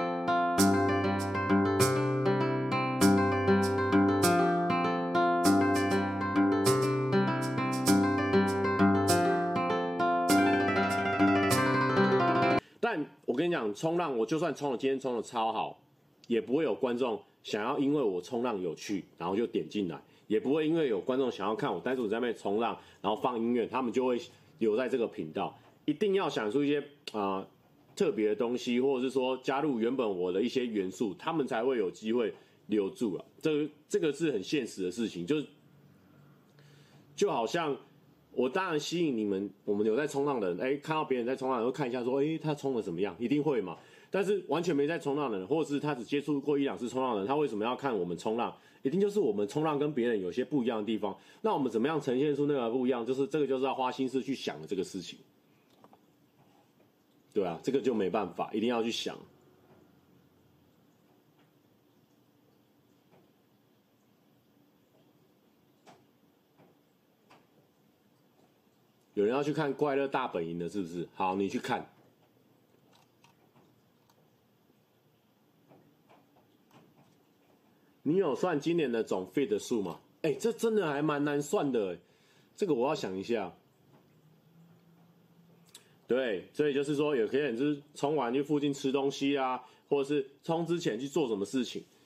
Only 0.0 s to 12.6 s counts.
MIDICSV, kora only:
0, 0, Header, 1, 2, 480
1, 0, Start_track
1, 0, Tempo, 606061
1, 471, Time_signature, 4, 2, 24, 8
1, 9970, End_track
2, 0, Start_track
2, 0, Title_t, "Kora"
2, 0, Program_c, 0, 46
2, 0, Note_on_c, 0, 53, 89
2, 0, Note_on_c, 0, 60, 76
2, 0, Note_on_c, 0, 67, 62
2, 0, Note_on_c, 0, 69, 66
2, 0, Note_on_c, 0, 72, 67
2, 86, Note_off_c, 0, 72, 0
2, 219, Note_on_c, 0, 65, 83
2, 460, Note_on_c, 0, 43, 88
2, 511, Note_off_c, 0, 53, 0
2, 582, Note_on_c, 0, 72, 65
2, 701, Note_on_c, 0, 74, 73
2, 741, Note_off_c, 0, 67, 0
2, 823, Note_on_c, 0, 55, 73
2, 1020, Note_off_c, 0, 69, 0
2, 1062, Note_off_c, 0, 72, 0
2, 1066, Note_on_c, 0, 72, 64
2, 1175, Note_off_c, 0, 43, 0
2, 1184, Note_on_c, 0, 43, 70
2, 1289, Note_off_c, 0, 60, 0
2, 1309, Note_on_c, 0, 69, 64
2, 1418, Note_off_c, 0, 65, 0
2, 1423, Note_on_c, 0, 48, 92
2, 1471, Note_off_c, 0, 43, 0
2, 1471, Note_off_c, 0, 55, 0
2, 1549, Note_on_c, 0, 62, 65
2, 1578, Note_off_c, 0, 74, 0
2, 1786, Note_on_c, 0, 55, 78
2, 1904, Note_on_c, 0, 64, 64
2, 2006, Note_off_c, 0, 72, 0
2, 2151, Note_on_c, 0, 60, 88
2, 2352, Note_off_c, 0, 69, 0
2, 2386, Note_on_c, 0, 43, 100
2, 2432, Note_off_c, 0, 48, 0
2, 2432, Note_off_c, 0, 55, 0
2, 2514, Note_on_c, 0, 72, 71
2, 2627, Note_on_c, 0, 74, 67
2, 2753, Note_on_c, 0, 55, 78
2, 2880, Note_off_c, 0, 62, 0
2, 2989, Note_off_c, 0, 72, 0
2, 2992, Note_on_c, 0, 72, 65
2, 3098, Note_off_c, 0, 43, 0
2, 3108, Note_on_c, 0, 43, 87
2, 3145, Note_off_c, 0, 64, 0
2, 3235, Note_on_c, 0, 69, 67
2, 3351, Note_on_c, 0, 53, 92
2, 3392, Note_off_c, 0, 43, 0
2, 3392, Note_off_c, 0, 55, 0
2, 3476, Note_on_c, 0, 67, 66
2, 3504, Note_off_c, 0, 74, 0
2, 3577, Note_off_c, 0, 60, 0
2, 3720, Note_on_c, 0, 60, 78
2, 3833, Note_off_c, 0, 69, 0
2, 3836, Note_on_c, 0, 69, 70
2, 3933, Note_off_c, 0, 72, 0
2, 4076, Note_on_c, 0, 65, 84
2, 4317, Note_on_c, 0, 43, 87
2, 4353, Note_off_c, 0, 53, 0
2, 4442, Note_on_c, 0, 72, 64
2, 4558, Note_on_c, 0, 74, 68
2, 4595, Note_off_c, 0, 67, 0
2, 4681, Note_on_c, 0, 55, 70
2, 4879, Note_off_c, 0, 69, 0
2, 4913, Note_off_c, 0, 72, 0
2, 4916, Note_on_c, 0, 72, 64
2, 5025, Note_off_c, 0, 43, 0
2, 5034, Note_on_c, 0, 43, 76
2, 5146, Note_off_c, 0, 60, 0
2, 5161, Note_on_c, 0, 69, 62
2, 5275, Note_off_c, 0, 65, 0
2, 5276, Note_on_c, 0, 48, 86
2, 5313, Note_off_c, 0, 43, 0
2, 5314, Note_off_c, 0, 55, 0
2, 5406, Note_on_c, 0, 62, 60
2, 5435, Note_off_c, 0, 74, 0
2, 5643, Note_on_c, 0, 55, 77
2, 5761, Note_on_c, 0, 64, 70
2, 5857, Note_off_c, 0, 72, 0
2, 6000, Note_on_c, 0, 60, 75
2, 6205, Note_off_c, 0, 69, 0
2, 6237, Note_on_c, 0, 43, 92
2, 6274, Note_off_c, 0, 48, 0
2, 6274, Note_off_c, 0, 55, 0
2, 6361, Note_on_c, 0, 72, 56
2, 6478, Note_on_c, 0, 74, 70
2, 6598, Note_on_c, 0, 55, 76
2, 6736, Note_off_c, 0, 62, 0
2, 6841, Note_off_c, 0, 72, 0
2, 6845, Note_on_c, 0, 72, 65
2, 6953, Note_off_c, 0, 43, 0
2, 6963, Note_on_c, 0, 43, 83
2, 7002, Note_off_c, 0, 64, 0
2, 7085, Note_on_c, 0, 69, 59
2, 7200, Note_on_c, 0, 53, 88
2, 7234, Note_off_c, 0, 43, 0
2, 7234, Note_off_c, 0, 55, 0
2, 7324, Note_on_c, 0, 67, 65
2, 7355, Note_off_c, 0, 74, 0
2, 7426, Note_off_c, 0, 60, 0
2, 7568, Note_on_c, 0, 60, 77
2, 7677, Note_off_c, 0, 69, 0
2, 7680, Note_on_c, 0, 69, 65
2, 7785, Note_off_c, 0, 72, 0
2, 7916, Note_on_c, 0, 65, 79
2, 8154, Note_on_c, 0, 43, 87
2, 8154, Note_on_c, 0, 77, 75
2, 8195, Note_off_c, 0, 53, 0
2, 8220, Note_on_c, 0, 79, 75
2, 8284, Note_on_c, 0, 81, 69
2, 8337, Note_off_c, 0, 79, 0
2, 8340, Note_on_c, 0, 79, 63
2, 8395, Note_on_c, 0, 74, 72
2, 8443, Note_off_c, 0, 67, 0
2, 8458, Note_on_c, 0, 76, 71
2, 8505, Note_off_c, 0, 65, 0
2, 8505, Note_off_c, 0, 77, 0
2, 8520, Note_on_c, 0, 55, 76
2, 8523, Note_on_c, 0, 77, 73
2, 8573, Note_off_c, 0, 76, 0
2, 8577, Note_on_c, 0, 76, 69
2, 8631, Note_off_c, 0, 77, 0
2, 8634, Note_on_c, 0, 77, 66
2, 8694, Note_off_c, 0, 79, 0
2, 8697, Note_on_c, 0, 79, 68
2, 8723, Note_off_c, 0, 69, 0
2, 8750, Note_off_c, 0, 77, 0
2, 8754, Note_on_c, 0, 77, 68
2, 8801, Note_off_c, 0, 76, 0
2, 8812, Note_on_c, 0, 76, 68
2, 8857, Note_off_c, 0, 43, 0
2, 8864, Note_off_c, 0, 77, 0
2, 8866, Note_on_c, 0, 43, 81
2, 8867, Note_on_c, 0, 77, 73
2, 8926, Note_off_c, 0, 76, 0
2, 8929, Note_on_c, 0, 76, 77
2, 8972, Note_off_c, 0, 81, 0
2, 8988, Note_off_c, 0, 74, 0
2, 8991, Note_on_c, 0, 74, 78
2, 8994, Note_off_c, 0, 60, 0
2, 9047, Note_off_c, 0, 76, 0
2, 9051, Note_on_c, 0, 76, 78
2, 9098, Note_off_c, 0, 77, 0
2, 9110, Note_off_c, 0, 74, 0
2, 9113, Note_on_c, 0, 48, 93
2, 9113, Note_on_c, 0, 74, 80
2, 9155, Note_off_c, 0, 43, 0
2, 9155, Note_off_c, 0, 55, 0
2, 9170, Note_on_c, 0, 72, 78
2, 9233, Note_on_c, 0, 71, 67
2, 9294, Note_off_c, 0, 72, 0
2, 9297, Note_on_c, 0, 72, 76
2, 9349, Note_off_c, 0, 71, 0
2, 9352, Note_on_c, 0, 71, 74
2, 9420, Note_on_c, 0, 69, 72
2, 9435, Note_off_c, 0, 79, 0
2, 9476, Note_on_c, 0, 55, 78
2, 9476, Note_on_c, 0, 67, 72
2, 9532, Note_off_c, 0, 69, 0
2, 9535, Note_on_c, 0, 69, 68
2, 9593, Note_off_c, 0, 67, 0
2, 9596, Note_on_c, 0, 67, 70
2, 9659, Note_on_c, 0, 65, 70
2, 9707, Note_off_c, 0, 76, 0
2, 9722, Note_on_c, 0, 64, 63
2, 9777, Note_off_c, 0, 65, 0
2, 9780, Note_on_c, 0, 65, 67
2, 9835, Note_off_c, 0, 64, 0
2, 9838, Note_on_c, 0, 60, 82
2, 9838, Note_on_c, 0, 64, 74
2, 9885, Note_off_c, 0, 71, 0
2, 9902, Note_on_c, 0, 62, 78
2, 9957, Note_off_c, 0, 60, 0
2, 9970, Note_off_c, 0, 48, 0
2, 9970, Note_off_c, 0, 55, 0
2, 9970, Note_off_c, 0, 62, 0
2, 9970, Note_off_c, 0, 64, 0
2, 9970, Note_off_c, 0, 65, 0
2, 9970, Note_off_c, 0, 67, 0
2, 9970, Note_off_c, 0, 69, 0
2, 9970, Note_off_c, 0, 72, 0
2, 9970, Note_off_c, 0, 74, 0
2, 9970, End_track
0, 0, End_of_file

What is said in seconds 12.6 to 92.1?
但我跟你讲，冲浪我就算冲了，今天冲的超好。也不会有观众想要因为我冲浪有趣，然后就点进来；也不会因为有观众想要看我单独在那边冲浪，然后放音乐，他们就会留在这个频道。一定要想出一些啊、特别的东西，或者是说加入原本我的一些元素，他们才会有机会留住啊。这个这个是很现实的事情，就就好像我当然吸引你们，我们有在冲浪的人，哎，看到别人在冲浪，会看一下说，哎，他冲的怎么样？一定会嘛。但是完全没在冲浪的人，或者是他只接触过一两次冲浪的人，他为什么要看我们冲浪？一定就是我们冲浪跟别人有些不一样的地方。那我们怎么样呈现出那个不一样？就是这个就是要花心思去想的这个事情。对啊，这个就没办法，一定要去想。有人要去看《怪乐大本营》的，是不是？好，你去看。你有算今年的总 feet 数吗？哎、这真的还蛮难算的，这个我要想一下。对，所以就是说，有些人就是冲完去附近吃东西啊，或者是冲之前去做什么事情。